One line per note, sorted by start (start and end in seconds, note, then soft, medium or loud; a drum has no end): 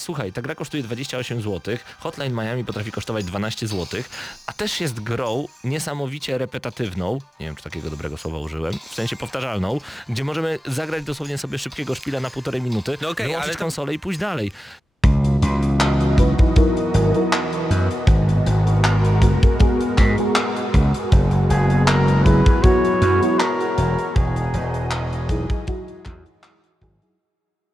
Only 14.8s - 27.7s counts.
15.04 15.36 C#2 loud
15.04 18.05 E3 medium
15.04 21.08 B3 medium
15.04 18.05 F#4 medium
15.04 18.05 D#5 medium
15.04 kick loud
15.04 closed hi-hat medium
15.25 closed hi-hat medium
15.42 16.33 C#2 medium
15.42 closed hi-hat loud
15.63 closed hi-hat medium
15.80 clap loud
15.80 closed hi-hat medium
16.01 closed hi-hat medium
16.18 16.35 F#3 medium
16.18 16.36 D#4 medium
16.18 16.36 E4 medium
16.18 16.36 B4 medium
16.18 kick medium
16.18 closed hi-hat medium
16.38 16.52 F#3 medium
16.38 16.52 D#4 medium
16.38 16.52 E4 medium
16.38 16.53 B4 medium
16.38 kick loud
16.38 closed hi-hat medium
16.56 17.10 F#3 medium
16.56 17.10 D#4 medium
16.56 17.10 E4 medium
16.56 17.10 A#4 loud
16.56 kick loud
16.56 closed hi-hat medium
16.77 closed hi-hat soft
16.94 17.11 G#1 medium
16.94 closed hi-hat loud
17.14 17.33 F#3 medium
17.14 17.33 D#4 medium
17.14 17.33 E4 medium
17.14 17.34 A#4 medium
17.14 closed hi-hat soft
17.32 clap loud
17.32 closed hi-hat medium
17.53 closed hi-hat medium
17.70 17.87 F#2 medium
17.70 closed hi-hat loud
17.91 closed hi-hat medium
18.07 18.39 G#1 loud
18.07 27.16 G#3 medium
18.07 21.09 F#4 medium
18.07 21.09 A#4 medium
18.07 kick loud
18.07 closed hi-hat medium
18.29 closed hi-hat medium
18.46 19.37 G#1 medium
18.46 closed hi-hat medium
18.67 closed hi-hat medium
18.84 clap loud
18.84 closed hi-hat medium
19.04 closed hi-hat medium
19.22 19.39 G#3 medium
19.22 19.39 B3 medium
19.22 19.40 F#4 medium
19.22 19.40 A#4 medium
19.22 kick medium
19.22 closed hi-hat loud
19.42 19.56 G#3 medium
19.42 19.56 B3 medium
19.42 19.56 F#4 medium
19.42 19.56 A#4 medium
19.42 kick loud
19.42 closed hi-hat medium
19.59 20.13 G#3 loud
19.59 20.13 B3 medium
19.59 20.14 F#4 medium
19.59 20.14 G#4 loud
19.59 kick loud
19.59 closed hi-hat medium
19.80 closed hi-hat medium
19.98 20.15 G#2 medium
19.98 kick loud
19.98 clap medium
19.98 closed hi-hat medium
20.18 20.37 G#3 medium
20.18 20.37 B3 medium
20.18 20.37 F#4 medium
20.18 20.37 G#4 medium
20.18 closed hi-hat medium
20.36 clap loud
20.36 closed hi-hat medium
20.56 closed hi-hat medium
20.74 20.91 C#2 medium
20.74 kick medium
20.74 closed hi-hat medium
20.94 closed hi-hat medium
21.12 21.44 F#1 medium
21.12 23.75 B3 medium
21.12 23.75 E4 medium
21.12 27.16 F#4 medium
21.12 kick loud
21.12 closed hi-hat medium
21.31 closed hi-hat medium
21.49 22.41 F#1 medium
21.49 21.85 G#4 medium
21.49 closed hi-hat medium
21.70 closed hi-hat soft
21.87 22.23 A#4 loud
21.87 clap loud
21.87 closed hi-hat medium
22.08 closed hi-hat soft
22.25 22.43 F#3 medium
22.25 22.43 B3 medium
22.25 22.44 E4 medium
22.25 22.44 G#4 medium
22.25 22.64 B4 loud
22.25 kick medium
22.25 closed hi-hat medium
22.46 22.60 F#3 medium
22.46 22.60 B3 medium
22.46 22.60 E4 medium
22.46 22.60 G#4 medium
22.46 kick loud
22.46 closed hi-hat medium
22.63 23.17 F#3 medium
22.63 23.17 B3 medium
22.63 23.18 E4 medium
22.63 23.18 F#4 loud
22.63 23.41 C#5 loud
22.63 kick loud
22.63 closed hi-hat medium
22.85 closed hi-hat medium
23.02 23.19 F#2 medium
23.02 closed hi-hat medium
23.22 23.41 F#3 medium
23.22 23.41 B3 medium
23.22 23.41 E4 medium
23.22 23.41 F#4 medium
23.22 closed hi-hat soft
23.39 24.16 A#4 loud
23.39 clap loud
23.39 closed hi-hat medium
23.60 closed hi-hat medium
23.78 23.95 E1 medium
23.78 27.16 E3 medium
23.78 27.16 D#5 medium
23.78 closed hi-hat loud
23.99 closed hi-hat medium
24.15 24.48 E1 loud
24.15 24.91 G#4 medium
24.15 kick loud
24.15 closed hi-hat medium
24.36 closed hi-hat medium
24.54 25.44 E1 medium
24.54 closed hi-hat medium
24.74 closed hi-hat medium
24.91 clap loud
24.91 closed hi-hat medium
25.13 closed hi-hat medium
25.29 25.47 F#3 medium
25.29 25.47 D#4 medium
25.29 25.47 E4 medium
25.29 25.48 G#4 medium
25.29 kick medium
25.29 closed hi-hat loud
25.50 25.63 F#3 medium
25.50 25.64 D#4 medium
25.50 25.64 E4 medium
25.50 25.64 G#4 medium
25.50 kick loud
25.50 closed hi-hat medium
25.67 26.21 F#3 medium
25.67 26.21 D#4 medium
25.67 26.21 E4 medium
25.67 26.22 F#4 loud
25.67 kick loud
25.67 closed hi-hat medium
25.88 closed hi-hat medium
26.05 26.23 E2 medium
26.05 kick loud
26.05 clap medium
26.05 closed hi-hat medium
26.26 closed hi-hat medium
26.44 clap loud
26.44 closed hi-hat medium
26.64 closed hi-hat medium
26.81 26.98 G#1 medium
26.81 26.97 F#3 medium
26.81 26.97 D#4 medium
26.81 26.97 E4 medium
26.81 26.98 G#4 loud
26.81 kick medium
26.81 closed hi-hat medium
27.01 27.17 F#3 medium
27.01 27.17 D#4 medium
27.01 27.18 E4 medium
27.01 27.18 G#4 medium
27.01 closed hi-hat soft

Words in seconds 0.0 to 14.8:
Słuchaj, ta gra kosztuje 28 zł, Hotline Miami potrafi kosztować 12 zł, a też jest grą niesamowicie repetatywną, nie wiem czy takiego dobrego słowa użyłem, w sensie powtarzalną, gdzie możemy zagrać dosłownie sobie szybkiego szpila na półtorej minuty, No okej, wyłączyć to- konsolę i pójść dalej.